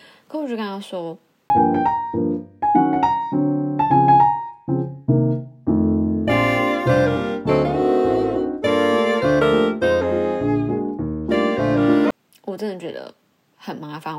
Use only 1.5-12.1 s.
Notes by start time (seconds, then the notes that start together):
1.55 G2 F3 A#3 G5
1.74 G5
1.86 A#5
2.13 G2 F3 A#3
2.62 G#5
2.74 D#3 F#3 C#4 F#5
2.93 F#5
3.03 A#5
3.32 D3 F#3 C4
3.79 A5
3.90 C#3 F3 C4 G#5
4.08 G#5
4.20 A#5
4.68 C#3 F3 C4
5.08 C3 D#3 A#3
5.67 F2 D#3 A3
6.27 A#1 C4 F4 G4 D5
6.55 A#3 C4 D4 G4
6.86 F1 G3 D4 F4 C5
7.05 G3 D4 F4 A#4
7.15 A#3 C4 D4 G4
7.45 D2 F#3 C4 D#4 A4
7.64 D#3 A3 C4 F#4
7.74 C4 D4 D#4 F#4
8.04 A1
8.34 C4 D4 D#4 F#4
8.63 G2 A#3 F4 A4 D5
8.92 A3 A#3 F4 G4
9.22 D2 A3 D4 F4 C5
9.40 F3 A3 D4 A#4
9.51 A3 A#3 F4 G4
9.81 F2 G#3 D#4 F4 C5
10.01 F3 C4 D#4 G#4
10.11 G#3 D#4 F4
10.41 A#1 D3
10.68 G#3 A#3 D4 F#4
10.99 D#2
11.28 G3 A3 A#3 D4 D#4 F4 G4 D5
11.57 A#1 D3 A3 D4 F4 C5
11.75 G3 D4 F4 A#4
11.87 G3 A3 D4 D#4 F4
12.06 C4 F#4 A#4 D#5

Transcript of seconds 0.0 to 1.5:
可我就跟他说，